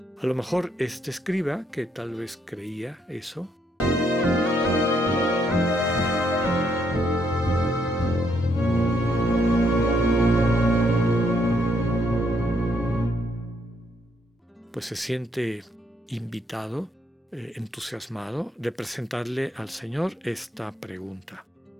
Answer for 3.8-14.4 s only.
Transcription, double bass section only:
3.82 3.90 F1 medium
4.24 4.32 F1 medium
4.65 4.73 F1 medium
5.07 5.15 F1 medium
5.51 5.59 F1 medium
5.96 6.04 F1 medium
6.44 6.52 F1 medium
6.95 7.03 F1 medium
7.47 7.55 F1 medium
8.01 8.09 F1 medium
8.54 13.01 A#1 medium

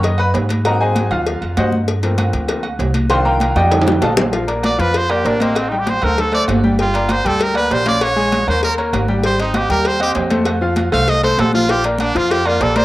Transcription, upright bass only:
0.00 0.32 F#2 loud
0.35 1.06 G#2 medium
1.11 1.39 D#2 loud
1.42 1.56 F2 medium
1.57 2.28 G2 loud
2.33 2.76 D2 loud
2.79 3.50 C2 loud
3.56 3.99 F2 loud
4.02 4.74 A#1 loud
4.79 5.22 F2 medium
5.25 5.96 A1 medium
6.02 6.45 D2 loud
6.48 7.19 G1 medium
7.25 7.68 D2 loud
7.71 8.42 A#1 medium
8.47 8.90 D#2 medium
8.93 9.64 G#1 medium
9.69 10.12 D#2 medium
10.16 10.87 F2 medium
10.92 11.35 C2 loud
11.39 12.09 A#1 loud
12.15 12.58 F2 loud
12.60 12.84 A#1 loud

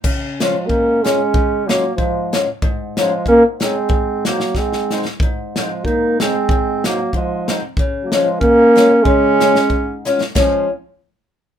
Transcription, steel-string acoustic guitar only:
0.04 0.54 C#3 medium
0.40 0.53 G#3 medium
0.40 0.54 C#4 medium
0.40 0.54 F4 medium
0.70 1.19 G#2 medium
1.04 1.18 G#3 medium
1.04 1.18 C#4 medium
1.04 1.18 F4 medium
1.34 1.83 C#3 medium
1.69 1.82 G#3 medium
1.69 1.83 C#4 medium
1.69 1.83 F4 medium
1.98 2.47 G#2 medium
2.33 2.46 G#3 medium
2.33 2.46 C#4 medium
2.33 2.46 F4 medium
2.62 3.11 G#2 medium
2.97 3.10 G#3 medium
2.97 3.10 C#4 medium
2.97 3.10 D#4 medium
3.27 3.75 G#2 medium
3.60 3.73 G#3 medium
3.60 3.73 C#4 soft
3.60 3.74 D#4 medium
3.89 4.39 G#2 medium
4.25 4.38 G#3 medium
4.25 4.39 C4 soft
4.25 4.39 D#4 medium
4.56 5.05 G#2 medium
4.92 5.04 G#3 medium
4.92 5.05 C4 medium
4.92 5.05 D#4 medium
5.22 5.71 G#2 medium
5.57 5.69 G#3 medium
5.57 5.70 C4 medium
5.57 5.70 D#4 medium
5.87 6.35 G#2 medium
6.22 6.34 G#3 medium
6.22 6.35 C4 soft
6.22 6.35 D#4 medium
6.51 6.99 G#2 medium
6.86 6.98 G#3 medium
6.86 6.98 C4 medium
6.86 6.99 D#4 medium
7.14 7.62 G#2 medium
7.49 7.62 G#3 medium
7.49 7.62 C4 soft
7.49 7.62 D#4 medium
7.79 8.27 C#3 medium
8.12 8.25 G#3 medium
8.12 8.26 C#4 medium
8.12 8.26 F4 medium
8.42 8.91 G#2 medium
8.76 8.89 G#3 medium
8.76 8.90 C#4 medium
8.76 8.90 F4 medium
9.06 9.55 C#3 medium
9.41 9.54 G#3 medium
9.41 9.54 C#4 soft
9.41 9.54 F4 medium
9.70 10.20 G#2 medium
10.05 10.19 G#3 medium
10.05 10.19 C#4 medium
10.05 10.20 F4 medium
10.35 10.68 G#3 medium
10.35 10.69 C#4 medium
10.35 10.69 F4 medium

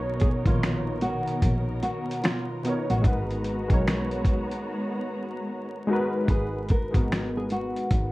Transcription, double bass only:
0.00 0.35 B1 medium
0.46 1.19 A#1 medium
1.43 1.78 A#1 medium
2.90 3.03 A1 medium
3.05 3.64 G#1 loud
3.70 4.43 B1 medium
6.29 6.88 G#1 medium
6.95 7.67 G#1 medium
7.91 8.11 G#1 medium

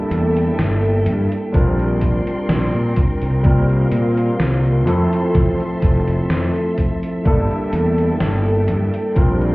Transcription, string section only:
0.00 1.52 A4 medium
0.00 1.52 E5 medium
0.00 1.53 G5 medium
1.54 4.84 A#4 medium
1.54 3.43 D5 medium
1.54 4.84 G5 medium
1.54 3.43 C6 medium
3.44 4.86 F5 medium
3.44 7.22 C6 medium
4.87 7.23 A4 medium
4.87 9.12 E5 medium
7.25 9.14 A4 medium
7.25 9.55 G5 medium
9.16 9.55 A#4 medium
9.16 9.55 D5 medium
9.16 9.55 C6 medium

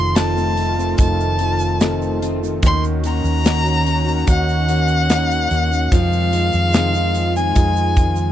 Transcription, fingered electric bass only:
0.00 0.95 F1 medium
0.99 2.59 F1 medium
2.63 3.21 D#2 loud
3.24 4.23 D#2 medium
4.28 5.47 D#2 loud
5.51 5.89 D#2 medium
5.92 6.49 F2 loud
6.54 7.52 F2 medium
7.56 8.32 F2 medium

